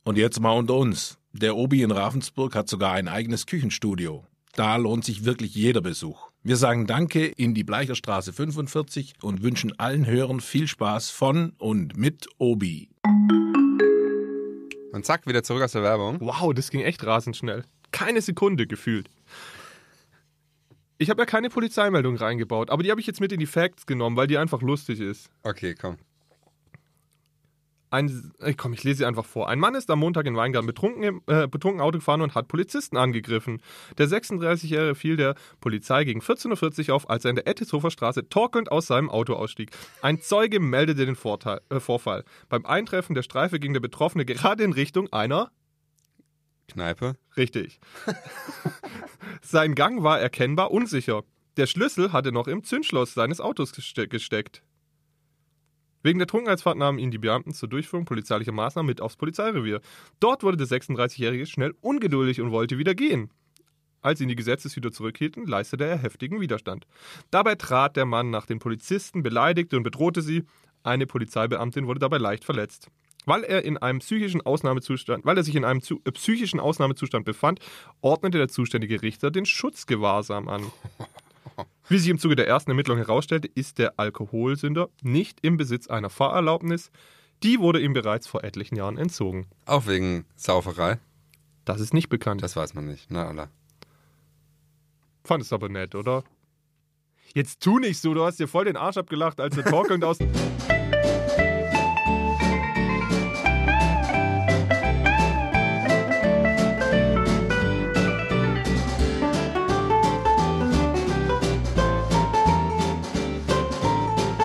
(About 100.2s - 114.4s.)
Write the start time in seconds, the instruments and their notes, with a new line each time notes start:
Already playing: upright bass B1
100.23 kick
100.34 steel-string acoustic guitar E3 B3 D4 G4, snare, hi-hat pedal
100.58 snare
100.68 upright bass A1, steel-string acoustic guitar D3 G3 D4 E4 A4, electric slide guitar E5, brush sweep
100.93 electric slide guitar D5
101.03 steel-string acoustic guitar D3 G3 D4 E4 A4, snare, hi-hat pedal
101.27 snare
101.37 upright bass E2, steel-string acoustic guitar D3 G3 D4 E4 A4, electric slide guitar E5, brush sweep
101.71 steel-string acoustic guitar D3 G3 D4 E4 A4, electric slide guitar A5, snare, hi-hat pedal
101.97 electric slide guitar A5
102.06 upright bass D2, steel-string acoustic guitar D3 F#3 A3 D4 F#4, brush sweep
102.40 steel-string acoustic guitar D3 F#3 A3 D4 F#4, pedal steel guitar A#4, snare, hi-hat pedal
102.52 pedal steel guitar C5
102.63 pedal steel guitar A#4
102.75 upright bass A1, steel-string acoustic guitar D3 F#3 A3 D4 F#4, pedal steel guitar A#4, brush sweep
102.89 pedal steel guitar C5
103.01 pedal steel guitar A#4
103.09 steel-string acoustic guitar D3 F#3 A3 D4 F#4, pedal steel guitar D5, snare, hi-hat pedal
103.34 snare
103.44 upright bass C2, steel-string acoustic guitar C3 E3 D4 G4, hollow-body jazz guitar E4, electric slide guitar G5, brush sweep
103.67 hollow-body jazz guitar E4, electric slide guitar A5
103.80 steel-string acoustic guitar C3 E3 D4 G4, snare, hi-hat pedal
104.02 snare
104.09 hollow-body jazz guitar D4, electric slide guitar F#5
104.13 upright bass G2, steel-string acoustic guitar C3 E3 D4 G4, hollow-body jazz guitar E4, electric slide guitar G5, brush sweep
104.48 steel-string acoustic guitar C3 E3 D4 G4, hollow-body jazz guitar C4, electric slide guitar E5, snare, hi-hat pedal
104.70 hollow-body jazz guitar C4, electric slide guitar E5, snare
104.82 upright bass C2, steel-string acoustic guitar C3 E3 G3 C4 E4 A4, hollow-body jazz guitar E4, electric slide guitar G5, brush sweep
105.05 hollow-body jazz guitar E4, electric slide guitar A5
105.18 steel-string acoustic guitar C3 E3 G3 C4 E4 A4, snare, hi-hat pedal
105.52 upright bass A2, steel-string acoustic guitar C3 E3 G3 C4 E4 A4, hollow-body jazz guitar E4, electric slide guitar G5, brush sweep
105.83 hollow-body jazz guitar B3 C4, electric slide guitar D#5
105.88 steel-string acoustic guitar C3 E3 G3 C4 E4 A4, electric slide guitar E5, snare, hi-hat pedal
106.08 hollow-body jazz guitar C4, electric slide guitar E5, snare
106.21 upright bass D2, steel-string acoustic guitar D3 F#3 A3 E4 F#4, hollow-body jazz guitar A3, electric slide guitar D5, brush sweep
106.44 hollow-body jazz guitar A3, electric slide guitar E5
106.57 upright bass C2, steel-string acoustic guitar D3 F#3 A3 E4 F#4, snare, hi-hat pedal
106.78 hollow-body jazz guitar A3, electric slide guitar C5, snare
106.91 upright bass B1, steel-string acoustic guitar D3 F#3 A3 E4 F#4, hollow-body jazz guitar A3, electric slide guitar D5, brush sweep
107.14 hollow-body jazz guitar F#3, electric slide guitar A4
107.25 upright bass A1, steel-string acoustic guitar D3 F#3 A3 E4 F#4, snare, hi-hat pedal
107.49 hollow-body jazz guitar G3, electric slide guitar B4, snare
107.60 upright bass G1, steel-string acoustic guitar D3 F#3 B3 D4 G4, brush sweep
107.94 upright bass A1, steel-string acoustic guitar D3 F#3 B3 D4 G4, pedal steel guitar E5, snare, hi-hat pedal
108.08 pedal steel guitar D5
108.19 pedal steel guitar E5
108.29 upright bass B1, steel-string acoustic guitar D3 F#3 B3 D4 G4, pedal steel guitar D5, brush sweep
108.44 pedal steel guitar A4
108.55 pedal steel guitar G4
108.64 upright bass C2, steel-string acoustic guitar D3 F#3 B3 D4 G4, pedal steel guitar G4, snare, hi-hat pedal
108.75 snare
108.87 snare
108.98 upright bass D2, steel-string acoustic guitar D3 G3 C4 D4 G4, brush sweep, kick, snare, crash
109.22 hollow-body jazz guitar D4
109.33 steel-string acoustic guitar D3 G3 C4 D4 G4, hollow-body jazz guitar E4, snare, hi-hat pedal
109.55 hollow-body jazz guitar F#4
109.68 upright bass A1, steel-string acoustic guitar D3 G3 C4 D4 G4, hollow-body jazz guitar G4, brush sweep, snare
109.90 hollow-body jazz guitar A4
110.02 steel-string acoustic guitar D3 G3 C4 D4 G4, hollow-body jazz guitar C5, snare, hi-hat pedal
110.25 hollow-body jazz guitar A4, kick, snare
110.37 upright bass E2, steel-string acoustic guitar E3 B3 D4 G4, hollow-body jazz guitar G4, brush sweep, snare
110.61 hollow-body jazz guitar B3
110.71 upright bass D2, steel-string acoustic guitar E3 B3 D4 G4, hollow-body jazz guitar D4, snare, hi-hat pedal
110.94 hollow-body jazz guitar F#4, snare
111.06 upright bass C2, steel-string acoustic guitar E3 B3 D4 G4, hollow-body jazz guitar G4, brush sweep, snare
111.29 hollow-body jazz guitar B4
111.41 upright bass B1, steel-string acoustic guitar E3 B3 D4 G4, snare, hi-hat pedal
111.64 snare
111.75 upright bass A1, steel-string acoustic guitar E3 G3 C#4 E4 A4, hollow-body jazz guitar C5, brush sweep, snare
112.10 steel-string acoustic guitar E3 G3 C#4 E4 A4, snare, hi-hat pedal
112.14 hollow-body jazz guitar A#4
112.33 hollow-body jazz guitar A4, snare
112.45 upright bass E2, steel-string acoustic guitar E3 G3 C#4 E4 A4, hollow-body jazz guitar A#4, brush sweep, snare
112.70 hollow-body jazz guitar A4
112.78 steel-string acoustic guitar E3 G3 C#4 E4 A4, snare, hi-hat pedal
113.02 snare
113.13 upright bass D2, steel-string acoustic guitar D3 G3 C4 D4 G4, brush sweep, snare
113.48 steel-string acoustic guitar D3 G3 C4 D4 G4, hollow-body jazz guitar C5, snare, hi-hat pedal
113.71 snare
113.81 upright bass A1, steel-string acoustic guitar D3 G3 C4 D4 G4, hollow-body jazz guitar A#4, brush sweep, snare
114.07 hollow-body jazz guitar A4
114.17 steel-string acoustic guitar D3 G3 C4 D4 G4, hollow-body jazz guitar A#4, snare, hi-hat pedal
114.40 hollow-body jazz guitar A4, snare